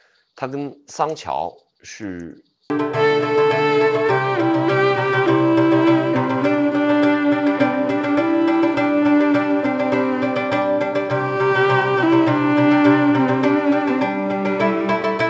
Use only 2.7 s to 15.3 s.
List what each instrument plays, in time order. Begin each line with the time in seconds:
2.79 lute D3 A3
2.93 lute D3 A3, horsehead fiddle A4
3.22 lute D3 A3, horsehead fiddle A4
3.37 lute D3 A3
3.51 lute D3 A3
3.80 lute D3 A3
3.94 lute D3 A3
4.06 lute C3, horsehead fiddle G4 A4
4.10 lute G3
4.39 lute C3 G3, horsehead fiddle E4
4.54 lute C3 G3
4.68 lute C3 G3, horsehead fiddle G4
4.97 lute C3 G3, horsehead fiddle G4
5.13 lute C3 G3
5.26 lute C3 G3, horsehead fiddle E4
5.57 lute C3 G3
5.71 lute C3 G3
5.87 lute C3 G3
6.13 lute C3 G3, horsehead fiddle C4
6.29 lute C3 G3
6.41 lute G3 D4, horsehead fiddle D4
6.71 lute G3 D4, horsehead fiddle D4
6.89 lute G3 D4
7.03 lute G3 D4
7.32 lute G3 D4
7.46 lute G3 D4
7.58 lute G3 D4, horsehead fiddle C4
7.88 lute G3 D4, horsehead fiddle D4
8.04 lute G3 D4
8.17 lute G3 D4, horsehead fiddle E4
8.47 lute G3 D4
8.63 lute G3 D4
8.76 lute G3 D4, horsehead fiddle D4
9.05 lute G3 D4
9.20 lute G3 D4
9.34 lute G3 D4
9.63 lute G3 D4, horsehead fiddle C4
9.79 lute G3 D4
9.92 lute G3 D4
10.22 lute G3 D4
10.36 lute G3 D4
10.51 lute G3 D4
10.81 lute G3 D4
10.95 lute G3 D4
11.10 lute C3 G3, horsehead fiddle G4
11.40 lute C3 G3
11.55 lute C3 G3
11.69 lute C3 G3
11.97 lute C3 G3
12.02 horsehead fiddle E4
12.12 lute C3 G3
12.26 lute C3 G3, horsehead fiddle D4
12.57 lute C3 G3
12.71 lute C3 G3
12.84 lute C3 G3
13.15 lute C3 G3, horsehead fiddle C4
13.28 lute C3 G3
13.43 lute G3 D4, horsehead fiddle D4
13.72 lute G3 D4
13.87 lute G3 D4, horsehead fiddle C4
14.01 lute G3 D4, horsehead fiddle G3
14.30 lute G3 D4
14.45 lute G3 D4
14.60 lute A3 E4
14.89 lute A3 E4
15.04 lute A3 E4
15.19 lute A3 E4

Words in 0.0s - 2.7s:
他跟桑乔是